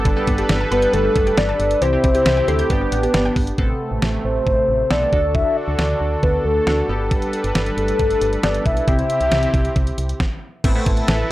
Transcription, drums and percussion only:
0.05 kick, closed hi-hat
0.27 kick, closed hi-hat
0.38 closed hi-hat
0.49 snare, closed hi-hat
0.72 closed hi-hat
0.82 closed hi-hat
0.93 closed hi-hat
1.16 kick, closed hi-hat
1.27 closed hi-hat
1.37 snare, closed hi-hat
1.60 closed hi-hat
1.71 closed hi-hat
1.82 closed hi-hat
2.04 kick, closed hi-hat
2.15 closed hi-hat
2.26 snare, closed hi-hat
2.48 closed hi-hat
2.59 closed hi-hat
2.70 kick, closed hi-hat
2.92 closed hi-hat
3.03 closed hi-hat
3.14 snare, closed hi-hat
3.36 kick, open hi-hat
3.47 closed hi-hat
3.58 kick
4.02 snare
4.47 kick
4.91 snare
5.13 kick
5.35 kick
5.79 snare
6.23 kick
6.67 snare
7.11 kick, closed hi-hat
7.22 closed hi-hat
7.33 closed hi-hat
7.44 closed hi-hat
7.55 snare, closed hi-hat
7.66 closed hi-hat
7.78 closed hi-hat
7.88 closed hi-hat
7.99 kick, closed hi-hat
8.11 closed hi-hat
8.21 closed hi-hat
8.33 closed hi-hat
8.43 snare, closed hi-hat
8.54 closed hi-hat
8.66 kick, closed hi-hat
8.77 closed hi-hat
8.88 kick, closed hi-hat
8.99 closed hi-hat
9.10 closed hi-hat
9.21 closed hi-hat
9.32 snare, closed hi-hat
9.43 closed hi-hat
9.54 kick, closed hi-hat
9.65 closed hi-hat
9.76 kick, closed hi-hat
9.87 closed hi-hat
9.98 closed hi-hat
10.09 closed hi-hat
10.20 kick, snare
10.64 kick, closed hi-hat, crash
10.86 kick, closed hi-hat
10.97 closed hi-hat
11.08 snare, closed hi-hat

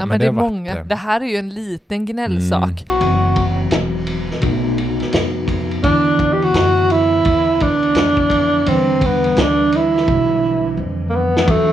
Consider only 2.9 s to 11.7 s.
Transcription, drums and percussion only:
3.01 ride
3.36 kick, ride
3.71 snare, hi-hat pedal, ride
4.07 ride
4.31 snare
4.42 kick, ride
4.78 ride
5.00 snare, ride
5.12 snare, hi-hat pedal, ride
5.48 kick, ride
5.71 ride
5.84 kick, ride
6.19 kick, ride
6.42 ride
6.54 snare, hi-hat pedal, ride
6.90 ride
7.25 kick, ride
7.60 kick, ride
7.83 ride
7.95 snare, hi-hat pedal, ride
8.17 kick
8.30 kick, ride
8.66 ride
9.01 kick, ride
9.24 ride
9.37 snare, hi-hat pedal, ride
9.72 ride
9.97 snare
10.08 kick
11.37 snare
11.48 kick, ride

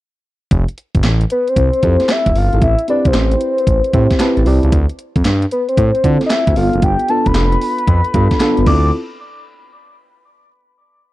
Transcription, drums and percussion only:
0.51 kick, closed hi-hat
0.68 closed hi-hat
0.78 closed hi-hat
0.95 kick, closed hi-hat
1.03 snare, clap, closed hi-hat
1.21 closed hi-hat
1.30 closed hi-hat
1.48 closed hi-hat
1.56 kick, closed hi-hat
1.73 closed hi-hat
1.83 kick, closed hi-hat
2.00 snare, closed hi-hat
2.08 snare, clap, closed hi-hat
2.26 kick, closed hi-hat
2.35 open hi-hat
2.53 closed hi-hat
2.62 kick, closed hi-hat
2.79 closed hi-hat
2.88 closed hi-hat
3.05 kick, closed hi-hat
3.14 snare, clap, closed hi-hat
3.32 closed hi-hat
3.41 closed hi-hat
3.58 closed hi-hat
3.67 kick, closed hi-hat
3.84 closed hi-hat
3.93 kick, closed hi-hat
4.11 kick, snare, closed hi-hat
4.19 snare, clap, closed hi-hat
4.37 closed hi-hat
4.46 open hi-hat
4.63 closed hi-hat
4.72 kick, closed hi-hat
4.89 closed hi-hat
4.99 closed hi-hat
5.16 kick, closed hi-hat
5.25 snare, clap, closed hi-hat
5.42 closed hi-hat
5.51 closed hi-hat
5.69 closed hi-hat
5.77 kick, closed hi-hat
5.95 closed hi-hat
6.04 kick, closed hi-hat
6.21 snare, closed hi-hat
6.30 snare, clap, closed hi-hat
6.47 kick, closed hi-hat
6.56 open hi-hat
6.73 closed hi-hat
6.82 kick, closed hi-hat
6.99 closed hi-hat
7.08 closed hi-hat
7.26 kick, closed hi-hat
7.35 snare, clap, closed hi-hat
7.52 closed hi-hat
7.61 open hi-hat
7.78 closed hi-hat
7.87 kick, closed hi-hat
8.04 closed hi-hat
8.14 kick, closed hi-hat
8.31 kick, snare, closed hi-hat
8.40 snare, clap, closed hi-hat
8.57 closed hi-hat
8.66 kick, crash

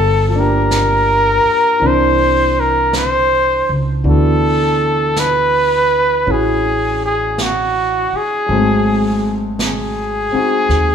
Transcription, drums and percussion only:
0.71 brush sweep, snare, hi-hat pedal
1.83 brush sweep
2.93 brush sweep, snare, hi-hat pedal
4.05 brush sweep
5.16 brush sweep, snare, hi-hat pedal
6.27 brush sweep
7.38 brush sweep, snare, hi-hat pedal
8.49 brush sweep
9.59 brush sweep, snare, hi-hat pedal
10.70 brush sweep, snare

